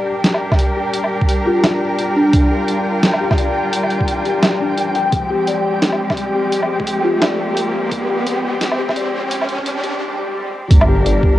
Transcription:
Already playing: G3 D4 G4 A#4 D5 G5, riser
0.24 snare, closed hi-hat
0.34 low woodblock
0.52 kick, snare, low woodblock
0.59 closed hi-hat
0.77 G4
0.94 closed hi-hat
1.04 low woodblock
1.22 kick
1.29 closed hi-hat
1.46 F4 G4
1.64 D5, snare, closed hi-hat, low woodblock
1.99 closed hi-hat
2.16 D4
2.26 D4
2.33 F4, kick, closed hi-hat
2.51 G4
2.68 closed hi-hat
3.03 snare, closed hi-hat
3.13 low woodblock
3.21 G4
3.31 kick, snare, low woodblock
3.38 D5, closed hi-hat
3.73 closed hi-hat
3.83 low woodblock
3.90 closed hi-hat
4.01 kick
4.08 closed hi-hat
4.25 G4, closed hi-hat
4.43 snare, closed hi-hat, low woodblock
4.60 D4
4.78 closed hi-hat
4.95 G5, closed hi-hat
5.12 F3 G#3 C4 G4, kick, closed hi-hat
5.30 G4
5.47 D5, closed hi-hat
5.82 snare, closed hi-hat
5.92 low woodblock
6.10 kick, snare, low woodblock
6.17 closed hi-hat
6.35 G4
6.52 closed hi-hat
6.62 low woodblock
6.80 kick
6.87 closed hi-hat
7.04 F4 G4
7.22 G4 D5, snare, closed hi-hat, low woodblock
7.57 closed hi-hat
7.91 kick, closed hi-hat
8.09 G4
8.27 closed hi-hat
8.61 snare, closed hi-hat
8.72 low woodblock
8.79 G4
8.89 kick, snare, low woodblock
8.96 D5, closed hi-hat
9.31 closed hi-hat
9.42 low woodblock
9.49 closed hi-hat
9.59 kick
9.66 closed hi-hat
9.84 G4, closed hi-hat
10.01 swell
10.71 G1 G3 D4 G4 A#4, kick, closed hi-hat, sub drop
10.81 low woodblock
10.88 G4
11.06 D5, closed hi-hat
11.23 kick

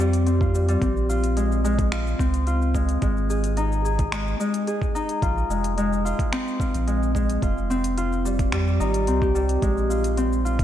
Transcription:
Already playing: F2 C4 F4
0.00 G3, cabasa
0.13 closed hi-hat, cabasa
0.27 C4, closed hi-hat, cabasa
0.41 F4, kick, cabasa
0.54 G3, cabasa
0.69 G3, closed hi-hat, cabasa
0.81 A#1 C4, kick, closed hi-hat, cabasa
0.97 cabasa
1.09 F4, cabasa
1.24 closed hi-hat, cabasa
1.37 G#3, closed hi-hat, cabasa
1.52 cabasa
1.64 G#3, cabasa
1.79 kick, closed hi-hat, cabasa
1.92 F4, finger snap, closed hi-hat, cabasa
2.07 cabasa
2.19 C#2 C4, kick, cabasa
2.34 closed hi-hat, cabasa
2.47 F4, closed hi-hat, cabasa
2.62 cabasa
2.74 G#3, kick, cabasa
2.89 closed hi-hat, cabasa
3.02 G#1 G#3, kick, closed hi-hat, cabasa
3.17 cabasa
3.30 G#4, cabasa
3.44 closed hi-hat, cabasa
3.57 D#4, closed hi-hat, cabasa
3.72 cabasa
3.85 G#4, cabasa
3.99 kick, closed hi-hat, cabasa
4.12 G#3, finger snap, closed hi-hat, cabasa
4.27 cabasa
4.40 G#3, cabasa
4.54 closed hi-hat, cabasa
4.67 G#4, closed hi-hat, cabasa
4.82 kick, cabasa
4.95 D#4, cabasa
5.09 closed hi-hat, cabasa
5.22 A#1 F4, kick, closed hi-hat, cabasa
5.38 cabasa
5.49 F1 G#3, cabasa
5.64 closed hi-hat, cabasa
5.78 G#3, closed hi-hat, cabasa
5.93 cabasa
6.05 F4, cabasa
6.19 kick, closed hi-hat, cabasa
6.33 C4, finger snap, closed hi-hat, cabasa
6.48 cabasa
6.60 F4, kick, cabasa
6.74 A#1, closed hi-hat, cabasa
6.87 G#3, closed hi-hat, cabasa
7.03 cabasa
7.15 G#3, kick, cabasa
7.30 closed hi-hat, cabasa
7.42 F1 F4, kick, closed hi-hat, cabasa
7.58 cabasa
7.70 C4, cabasa
7.84 closed hi-hat, cabasa
7.97 F4, closed hi-hat, cabasa
8.13 cabasa
8.25 G3, cabasa
8.39 kick, closed hi-hat, cabasa
8.52 F2 G3, finger snap, kick, closed hi-hat, cabasa
8.68 cabasa
8.80 G#1 D#4, cabasa
8.94 closed hi-hat, cabasa
9.07 C2 C4, closed hi-hat, cabasa
9.22 G4, kick, cabasa
9.35 G3, cabasa
9.49 closed hi-hat, cabasa
9.62 A#1 G#3, kick, closed hi-hat, cabasa
9.78 cabasa
9.90 F4, cabasa
10.04 closed hi-hat, cabasa
10.17 C4, closed hi-hat, cabasa
10.33 cabasa
10.45 F4, cabasa
10.59 kick, closed hi-hat, cabasa

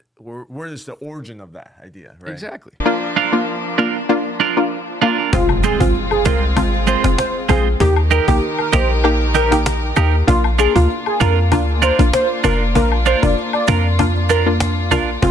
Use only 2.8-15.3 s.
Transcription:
Already playing: F3 A#3 D4
2.85 A#3 D4 F4
3.16 D4 F4 A#4
3.32 A#3 D4 F4
3.78 A#3 D4 F4 A#4
4.09 A#3 D4 F4
4.40 D4 F4 A#4
4.57 A#3 D4 F4
5.02 A#3 D4 F4 A#4
5.18 D4 F4 A#4
5.33 F1 G#3 C4 F4, cajon bass, impact
5.49 cajon slap, high woodblock
5.64 G#3 C4 F4 G#4, cabasa
5.80 G#1 G#3 C4 F4, cajon bass
5.95 cajon slap
6.11 G#4, cajon slap, high woodblock
6.25 C2 G#3 C4 F4 A#4, cajon bass, cajon slap, cabasa
6.56 G#1 G#3 C4 F4, cajon bass, high woodblock
6.73 cajon slap
6.87 G#3 C4 F4 C5, cabasa
7.04 F1 G#3 C4 F4, cajon slap
7.18 C5, cajon slap
7.49 A#1 G#3 C4 F4 G#4, cajon bass, cabasa, high woodblock
7.80 D#2 D#3 A#3 D#4 G4 A#4, cajon bass
7.96 cajon slap, high woodblock
8.11 D#4 G4 A#4, cajon slap, cabasa
8.27 A#1 A#3 D#4 G4, cajon bass
8.58 A#4, cajon slap, high woodblock
8.73 A#1 A#3 D#4 G4 A#4 C5, cajon bass, cajon slap, cabasa
9.04 A#3 D#4 G4, cajon slap, high woodblock
9.21 cajon slap
9.35 D#4 G4 A#4, cajon slap, cabasa
9.51 A#3 D#4 G4, cajon slap
9.66 cajon slap
9.96 D#2 A#3 D#4 G4 A#4, cabasa, high woodblock
10.27 A#1 A#3 D4 F4, cajon bass
10.44 cajon slap, high woodblock
10.59 D4 F4 G#4 A#4, cabasa
10.75 D2 A#3 D4 F4, cajon bass
10.90 cajon slap
11.06 G#4, cajon slap, high woodblock
11.20 F2 A#3 D4 F4 A#4, cajon bass, cajon slap, cabasa
11.52 D2 A#3 D4 F4, cajon bass, high woodblock
11.68 cajon slap
11.82 D4 F4 A#4 C5, cajon slap, cabasa
11.99 A#1 A#3 D4 F4, cajon slap
12.13 C5, cajon slap
12.44 F1 A#3 D4 F4 A#4, cajon bass, cabasa, high woodblock
12.75 A#1 A#3 D4 F4 A#4, cajon bass
12.92 high woodblock
13.06 D4 F4 A#4 C5, cajon slap, cabasa
13.22 F1 A#3 D4 F4 D5, cajon bass
13.37 cajon slap
13.53 D5, cajon slap, high woodblock
13.67 F2 A#3 D4 F4 A#4, cajon bass, cajon slap, cabasa
13.99 A#3 D4 F4, cajon bass, high woodblock
14.15 cajon slap
14.29 D4 F4 A#4, cajon slap, cabasa
14.46 A#3 D4 F4
14.60 cajon slap
14.91 A#1 A#3 D4 F4 A#4, cajon bass, cabasa, high woodblock
15.22 F1 G#3 C4 F4, cajon bass

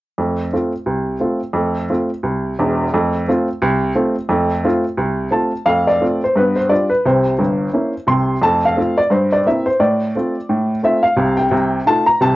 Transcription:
0.18 F2 A3
0.53 A3 C4 F4
0.86 C2
1.20 A3 C4 F4
1.53 F2 A3
1.90 A3 C4 F4
2.23 C2
2.59 E1 E2
2.94 F2 A3
3.28 A3 C4 F4
3.62 C2
3.95 A3 C4 F4
4.29 F2 A3
4.64 A3 C4 F4
4.97 C2
5.31 A3 C4 F4 A5
5.66 F2 A3 F5
5.87 D5
6.01 A3 C4 F4
6.24 C5
6.36 G2 B3 B4
6.56 C5
6.69 G3 D4 F4 D5
6.90 B4
7.05 C2 C3 C5
7.39 G1 G2
7.74 A#3 C#4 E4
8.07 C2 C3 C6
8.42 F2 A3 A5
8.65 F5
8.76 A3 C4 F4
8.98 D5
9.10 G2 C5
9.32 D5
9.46 A#3 C4 E4 E5
9.66 C5
9.80 A2 D5
10.15 A3 C4 F4
10.49 A2
10.83 A3 C4 F4 E5
11.03 F5
11.16 C2 C3
11.37 G5
11.51 C2 C3
11.86 A3 D#4 F4 A5
12.06 A#5
12.21 C2 C3 A5

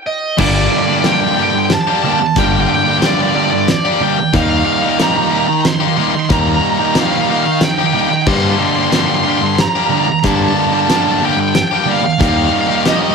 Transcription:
0.07 D#5
0.37 G1 G2 D3 G3 A#3 D4 G4 D5, kick, crash
0.47 D5
0.55 D5
0.62 D5
0.70 D5
0.78 D5
0.85 G3 A#3 D4 G4 D5
0.93 D5
0.99 D5
1.04 G2 D3 G3 A#3 D4 G4 G5, snare, closed hi-hat
1.13 G5
1.20 G5
1.28 G5
1.36 D3 G3 A#3 D4 G4 G5
1.43 G5
1.50 G5
1.54 G5, muted distorted electric guitar stroke
1.66 G5
1.70 A5, snare, closed hi-hat
1.81 A5
1.87 G3 A#3 D4 G4 A5
1.96 A5
2.03 D3 G3 A#3 D4 G4 A5
2.12 A5
2.18 A5, muted distorted electric guitar stroke
2.27 A5
2.36 G1 G2 D3 G3 A#3 D4 G4 G5, kick, closed hi-hat
2.45 G5
2.52 G5
2.60 G5
2.68 G5
2.75 G5
2.83 D4 G4 G5
2.88 G3 A#3 G5
2.98 G2 G5
3.02 D3 G3 A#3 D4 G4 D5, snare, closed hi-hat
3.14 D5
3.21 D5
3.28 D5
3.35 D3 G3 A#3 D4 G4 D5
3.44 D5
3.51 D5, muted distorted electric guitar stroke
3.59 D5
3.68 D5, snare, closed hi-hat
3.85 G3 A#3 D4 G4
4.01 D3 G3 A#3 D4 G4 G5
4.19 muted distorted electric guitar stroke
4.33 D#2 D#3 G3 A#3 D#4 G4 F5, kick, closed hi-hat
4.43 F5
4.50 F5
4.57 F5
4.65 F5
4.73 F5
4.82 G3 A#3 D#4 G4 F5
4.89 F5
4.99 D#3 G3 A#3 D#4 G4 A#5, snare, closed hi-hat
5.09 A#5
5.16 A#5
5.24 A#5
5.31 D#3 G3 A#3 D#4 G4 A#5
5.38 A#5
5.47 A#5, muted distorted electric guitar stroke
5.53 A#5
5.61 A#5
5.65 C6, snare, closed hi-hat
5.75 C6
5.80 A#3 D#4 G4 C6
5.88 C6
5.96 D#3 G3 A#3 D#4 G4 C6
6.04 C6
6.11 C6, muted distorted electric guitar stroke
6.20 C6
6.25 C6
6.29 D#2 D#3 G3 A#3 D#4 G4 A#5, kick, closed hi-hat
6.39 A#5
6.47 A#5
6.55 A#5
6.62 A#5
6.70 A#5
6.78 G3 A#3 D#4 G4 A#5
6.85 A#5
6.95 D#3 G3 A#3 D#4 G4, snare, closed hi-hat
7.00 F5
7.08 F5
7.15 F5
7.22 F5
7.29 D#3 G3 A#3 D#4 G4 F5
7.37 F5
7.44 F5, muted distorted electric guitar stroke
7.52 F5
7.61 G5, snare, closed hi-hat
7.71 G5
7.78 A#3 D#4 G4 G5
7.86 G5
7.93 D#3 G3 A#3 D#4 G4 G5
8.01 G5
8.09 G5, muted distorted electric guitar stroke
8.16 G5
8.22 G5
8.26 G2 D3 G3 A#3 D4 G4 C6, kick, crash
8.37 C6
8.44 C6
8.52 C6
8.61 C6
8.68 C6
8.76 G3 A#3 D4 G4 C6
8.84 C6
8.91 G2 D3 G3 A#3 D4 C6, snare, closed hi-hat
8.96 G4 C6
9.07 C6
9.15 C6
9.24 D3 G3 A#3 D4 C6
9.29 G4 C6
9.38 C6
9.44 C6, muted distorted electric guitar stroke
9.55 C6, snare, closed hi-hat
9.60 A#5
9.68 A#5
9.75 G3 A#3 D4 G4 A#5
9.84 A#5
9.89 D3 G3 A#3 A#5
9.94 D4 G4
9.98 A#5
10.04 A#5, muted distorted electric guitar stroke
10.12 A#5
10.20 A#5
10.24 G2 D3 G3 A#3 D4 G4 A5, kick, closed hi-hat
10.36 A5
10.42 A5
10.49 A5
10.57 A5
10.65 A5
10.73 G3 A#3 D4 G4 A5
10.80 A5
10.88 G2 D3 G3 A#3 D4 G4 A5, snare, closed hi-hat
10.95 A5
11.03 A5
11.11 A5
11.19 D3 G3 A5
11.23 A#3 D4 G4 G5
11.33 G5
11.39 G5, muted distorted electric guitar stroke
11.48 G5
11.55 G5, snare, closed hi-hat
11.62 G5
11.68 G4 G5
11.72 G3 A#3 D4 G5
11.84 D3 G3 A#3 G5
11.89 D4 G4 F5
11.99 F5
12.04 F5, muted distorted electric guitar stroke
12.13 F5
12.20 D#2 D#3 G3 A#3 D#4 G4 F5, kick, closed hi-hat
12.29 F5
12.37 F5
12.45 F5
12.53 F5
12.61 F5
12.68 G3 A#3 D#4 G4 F5
12.75 F5
12.85 D#3 G3 A#3 D#4 G4 D#5, snare, closed hi-hat
12.95 D#5
13.02 D#5
13.10 D#5

